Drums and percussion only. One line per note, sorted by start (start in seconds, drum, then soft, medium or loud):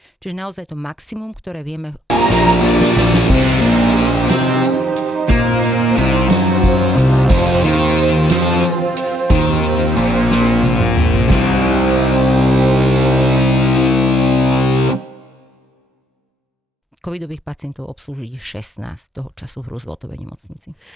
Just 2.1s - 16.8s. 2.30 snare medium
2.47 snare medium
2.63 tambourine medium
2.81 snare medium
2.97 snare loud
2.97 tambourine soft
3.14 snare loud
3.30 kick medium
3.30 crash loud
3.30 tambourine medium
3.48 tambourine soft
3.64 closed hi-hat medium
3.64 tambourine soft
3.96 closed hi-hat medium
3.96 tambourine medium
4.30 snare loud
4.30 closed hi-hat medium
4.63 closed hi-hat medium
4.63 tambourine medium
4.96 closed hi-hat medium
5.30 kick loud
5.30 closed hi-hat medium
5.30 tambourine medium
5.47 tambourine soft
5.64 closed hi-hat medium
5.64 tambourine soft
5.97 closed hi-hat medium
5.97 tambourine medium
6.15 tambourine soft
6.30 snare loud
6.30 closed hi-hat loud
6.63 kick medium
6.63 closed hi-hat medium
6.63 tambourine medium
6.98 closed hi-hat medium
7.30 kick loud
7.30 closed hi-hat medium
7.30 tambourine medium
7.48 tambourine soft
7.64 closed hi-hat medium
7.64 tambourine soft
7.97 closed hi-hat medium
7.97 tambourine medium
8.15 tambourine soft
8.30 snare loud
8.30 closed hi-hat loud
8.62 closed hi-hat medium
8.62 tambourine medium
8.97 closed hi-hat medium
9.30 kick loud
9.30 closed hi-hat medium
9.30 tambourine medium
9.47 tambourine soft
9.64 closed hi-hat medium
9.80 tambourine soft
9.96 closed hi-hat medium
9.96 tambourine medium
10.30 snare medium
10.30 tambourine soft
10.47 tambourine soft
10.63 high tom medium
10.63 tambourine medium
10.80 mid tom medium
10.97 mid tom medium
11.14 floor tom medium
11.30 kick medium
11.30 snare medium
11.30 tambourine medium
11.30 crash medium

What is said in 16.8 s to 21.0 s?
covidových pacientov obslúžiť 16 toho času v Rooseveltovej nemocnici.